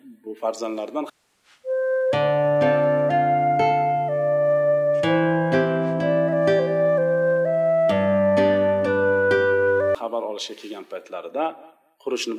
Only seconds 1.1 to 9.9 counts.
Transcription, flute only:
1.65 C5
2.12 D5
3.10 F5
4.09 D5
5.07 C5
6.01 D5
6.28 E5
6.33 D5
6.59 C5
6.67 D5
6.98 C5
7.45 E5
7.91 D5
8.86 B4
9.80 D5

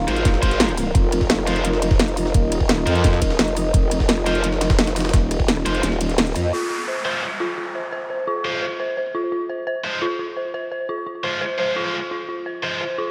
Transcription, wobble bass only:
0.08 G#1
0.95 F1
2.34 D#1
3.22 D#1
3.39 F1
3.74 F1
5.14 D#1
5.66 F1
5.83 D#1
6.36 F2

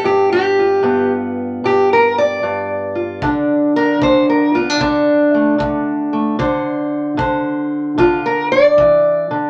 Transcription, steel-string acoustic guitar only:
Already playing: B3
0.04 G2 G4
0.32 G4
0.59 F4
0.83 G2 B3
1.64 G2 G4
1.93 A#4
2.18 D5
2.43 G2
2.95 F4
3.23 D3 D4
3.76 D4 A#4
4.02 D3 C5
4.29 A#4
4.55 B3 F4
4.70 D4
4.80 D3 D4
5.34 A3
5.58 D3
6.13 A3
6.39 D3 C5
7.17 D3 C5
7.98 D3 F4
8.26 A#4
8.52 D5
8.80 E3
9.31 D3

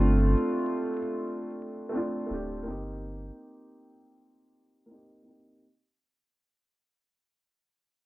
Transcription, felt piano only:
Already playing: A3 C4 D4 F4
1.89 A3 C4
1.94 D4 F4
2.26 A3 C4
2.31 D4 G4
2.63 A#3 C4
2.68 D#4 G4
4.86 A#3 C4
4.91 D#4 G4
5.23 A#3 C4
5.28 D#4 G4

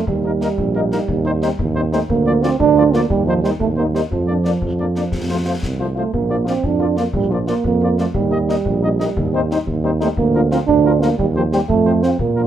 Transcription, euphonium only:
0.07 G3
1.93 A3
2.10 A#3
2.42 C4
2.60 D4
2.93 A#3
3.09 G3
3.26 F3
3.42 G3
3.59 A3
3.77 A#3
3.93 G3
4.11 F3
5.97 A3
6.13 A#3
6.48 C4
6.65 D4
6.99 A#3
7.15 G3
7.32 F3
7.48 A#3
7.66 A#3
7.99 A3
8.15 G3
10.00 A3
10.18 A#3
10.51 C4
10.67 D4
11.00 A#3
11.17 G3
11.36 F3
11.53 G3
11.69 A3
12.03 C4
12.20 A#3

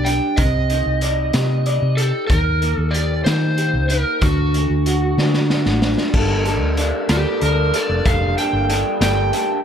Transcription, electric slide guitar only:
0.05 G5
0.36 D#5
1.97 A4
2.27 A#4
2.75 A4
2.91 D5
3.24 C5
3.89 A#4
4.21 F#4
7.11 G4
7.43 A#4
7.75 D5
8.06 F5
8.38 G5
9.02 G5

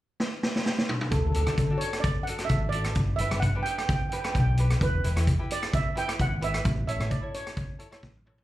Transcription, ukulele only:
1.35 D4 F#4 A4
1.47 D4 F#4 A4
1.70 D4 F#4 A4
2.27 D4 F#4 A4
2.39 D4 F#4 A4
2.73 D4 F#4 A4
3.19 D4 G4 B4
3.31 D4 G4 B4
3.55 D4 G4 B4
4.12 D4 G4 B4
4.24 D4 G4 B4
4.58 D4 G4 B4
5.04 E4 G4 B4
5.16 E4 G4 B4
5.39 E4 G4 B4
5.95 E4 G4 B4
6.08 E4 G4 B4
6.41 E4 G4 B4
6.87 E4 A4 C#5
6.99 E4 A4 C#5
7.21 E4 A4 C#5
7.79 E4 A4 C#5
7.91 E4 A4 C#5
8.25 E4 A4 C#5

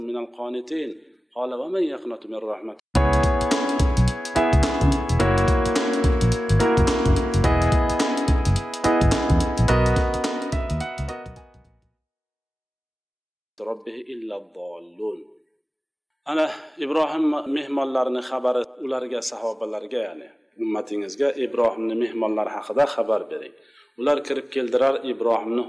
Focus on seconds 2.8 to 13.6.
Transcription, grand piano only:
2.95 B3 E4 G#4 C#5
4.35 B3 E4 G#4 E5
5.19 A#3 E4 F#4 C#5
6.59 A#3 E4 F#4 A#4
7.44 B3 E4 G#4 D#5
8.84 B3 E4 G#4 D#5
9.68 B3 F#4 A#4 D#5
10.53 E5
10.81 F#5
11.08 B3 F#4 A#4 D#5
11.37 G#5

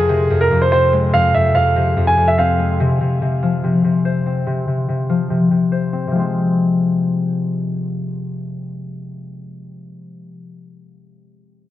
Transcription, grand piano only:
Already playing: G#4
0.41 A#4
0.62 C5
0.72 C5
1.14 F5
1.34 E5
1.55 F5
2.07 G#5
2.28 E5
2.38 F5

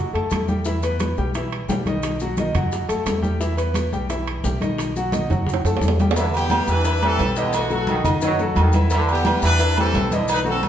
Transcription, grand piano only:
0.13 A3 A4 A5
0.48 G3 G4 G5
0.65 E3 E4 E5
0.83 B3 B4 B5
1.18 G3 G4 G5
1.35 E3 E4 E5
1.69 G3 G4 G5
1.86 D#3 D#4 D#5
2.21 F#3 F#4 F#5
2.38 D#3 D#4 D#5
2.55 F#3 F#4 F#5
2.89 A3 A4 A5
3.22 G3 G4 G5
3.40 E3 E4 E5
3.57 B3 B4 B5
3.93 G3 G4 G5
4.09 E3 E4 E5
4.44 G3 G4 G5
4.61 D#3 D#4 D#5
4.97 F#3 F#4 F#5
5.13 D#3 D#4 D#5
5.30 F#3 F#4 F#5
5.66 A3 A4 A5
6.01 G3 G4 G5
6.17 E3 E4 E5
6.50 G3 G4 B4
6.85 E3 E4 E5
7.02 G3 G4 B4
7.37 E3 E4 D#5
7.70 F#3 F#4 A4
8.04 D#3 D#4 D#5
8.22 D#3 D#4 D#5
8.40 F#3 F#4 A4
8.74 E3 E4 E5
8.91 E3 E4 E5
9.26 G3 G4 B4
9.59 E3 E4 E5
9.77 G3 G4 B4
10.12 E3 E4 D#5
10.45 F#3 F#4 A4

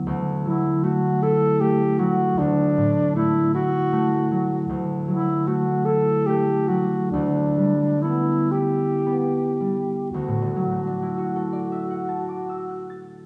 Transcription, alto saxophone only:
0.44 E4
0.84 F#4
1.23 A4
1.61 G4
1.99 F#4
2.38 D4
3.16 E4
3.55 F#4
5.08 E4
5.47 F#4
5.85 A4
6.26 G4
6.68 F#4
7.11 D4
8.02 E4
8.52 G4
10.11 F#4

